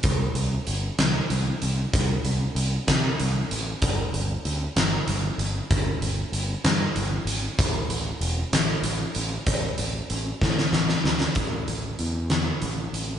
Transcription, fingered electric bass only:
X:1
M:6/8
L:1/8
Q:3/8=64
K:Am
V:1 name="Fingered electric bass" clef=bass
C,, C,, G,,, C,, C,, C,, | C,, C,, C,, C, C,, A,,, | G,,, G,,, D,, G,,, G,,, G,,, | G,,, G,,, G,,, G,, G,,, ^G,,, |
A,,, A,,, E,,, A,,, A,,, A,,, | A,,, A,,, A,,, A,, A,,, D,, | A,,, A,,, E,,2 A,,, A,,, |]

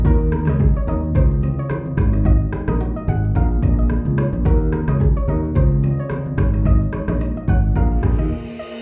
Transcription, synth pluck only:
X:1
M:4/4
L:1/16
Q:"Swing 16ths" 1/4=109
K:Ebdor
V:1 name="Synth pluck"
B2 z e z d e z c z2 d z4 | e2 z e z e g z f z2 e z4 | B2 z e z d e z c z2 d z4 | e2 z e z e g z f z2 e z2 e z |]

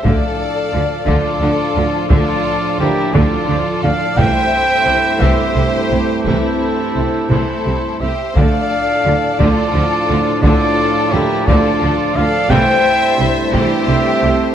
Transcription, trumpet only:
X:1
M:6/8
L:1/8
Q:3/8=58
K:Dm
V:1 name="Trumpet"
f3 d3 | d2 G d2 f | g3 e2 z | A3 c2 e |
f3 d3 | d2 G d2 f | g2 z e3 |]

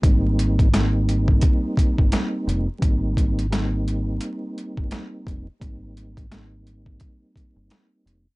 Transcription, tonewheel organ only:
X:1
M:4/4
L:1/16
Q:"Swing 16ths" 1/4=86
K:Ab
V:1 name="Tonewheel organ"
[G,B,CE]4 [G,B,CE]8- [G,B,CE]3 z | [G,B,CE]4 [G,B,CE]8- [G,B,CE]3 z | [G,B,CE]4 [G,B,CE]8- [G,B,CE]3 z |]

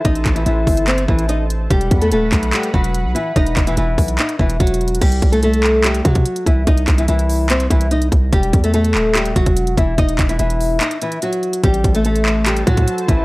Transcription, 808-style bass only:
X:1
M:4/4
L:1/16
Q:1/4=145
K:Em
V:1 name="808-style bass" clef=bass
A,,,2 A,,,2 A,,,2 G,,,4 A,,,6 | E,,,2 E,,2 ^D,,,2 B,,,2 z2 E,,,3 B,,, z2 | E,,,2 E,,,2 E,,,2 B,,,2 z2 E,,,2 E,,,4 | C,,2 C,,8 C,2 z2 C,,2 |
C,,2 C,,2 C,,6 C,,4 C,,2 | E,,,2 E,,4 ^D,,,4 E,,, E,,,3 E,,,2 | E,,,2 E,,,2 E,,,4 z8 | A,,,2 A,,,8 A,,2 z2 A,,,2 |]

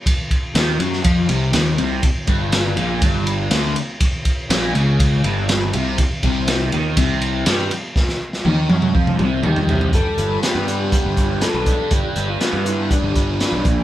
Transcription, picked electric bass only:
X:1
M:4/4
L:1/16
Q:1/4=122
K:Gmix
V:1 name="Picked electric bass" clef=bass
z4 _E,,2 ^F,,2 =F,,2 C,,2 E,,2 C,,2 | z2 G,,,4 _B,,,2 G,,,4 D,,2 z2 | z4 _B,,,2 ^C,,4 G,,,4 =C,,2 | z2 C,,4 _E,,2 C,,4 G,,2 z2 |
z4 _E,,2 ^F,,2 =F,,2 C,,2 E,,2 C,,2 | G,,, z G,,,2 z G,,4 G,,,4 B,,,2 z | G,,, z G,,,2 z G,,4 G,,,4 B,,, _B,,,2 |]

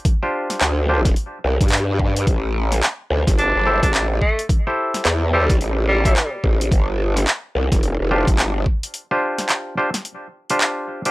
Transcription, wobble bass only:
X:1
M:4/4
L:1/16
Q:"Swing 16ths" 1/4=108
K:Gmix
V:1 name="Wobble bass" clef=bass
z4 D,,4 z2 C,, G,,4- G,, | A,,,4 z2 D,, G,,,2 G,,,2 A,,,3 z2 | z4 E,,4 A,,,4 z2 A,,,2 | G,,,4 z2 C,, F,,,2 F,,,2 G,,,3 z2 |
z16 |]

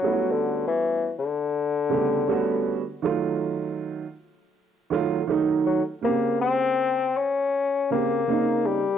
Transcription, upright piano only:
X:1
M:4/4
L:1/16
Q:"Swing 16ths" 1/4=80
K:Fm
V:1 name="Upright piano"
[G,=A,=B,^C=E^F]4- [G,A,B,CEF] z4 z [^C,G,A,B,G]2 [G,A,B,CF]2 z2 | [E,_G,=A,F]4- [E,G,A,F] z4 z [E,G,A,F]2 [E,G,A,E]2 z2 | [C,D,B,CG]4- [C,D,B,CG] z4 z [D,B,CG]2 [D,B,CE]2 z2 |]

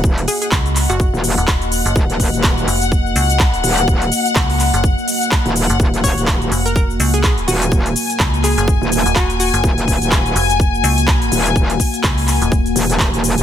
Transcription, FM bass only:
X:1
M:4/4
L:1/16
Q:"Swing 16ths" 1/4=125
K:Ebm
V:1 name="FM bass" clef=bass
z4 D,,3 G,,,2 z2 E,,,4 G,,, | z6 F,,,4 D,,4 z2 | z4 D,,3 G,,,2 z6 G,,, | z6 F,,,4 D,,4 z2 |
z4 D,,3 G,,,2 z2 E,,,4 G,,, | z6 F,,,4 D,,4 z2 | z4 D,,3 E,,,3 z6 |]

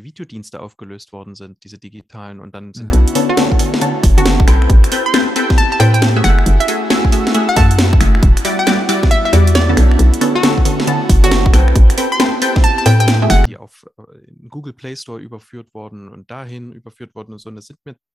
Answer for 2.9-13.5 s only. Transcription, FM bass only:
X:1
M:4/4
L:1/8
Q:"Swing 16ths" 1/4=136
K:Amix
V:1 name="FM bass" clef=bass
B,,, z4 F,,,2 B,,, | A,,, z4 A,,2 F,,, | F,,, z4 F,,2 F,,, | E,,, z4 E,,2 B,,, |
B,,, z4 F,,,2 B,,, | A,,, z4 A,,2 F,,, |]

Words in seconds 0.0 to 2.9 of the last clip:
Videodienste aufgelöst worden sind, diese digitalen, und dann sind mhm.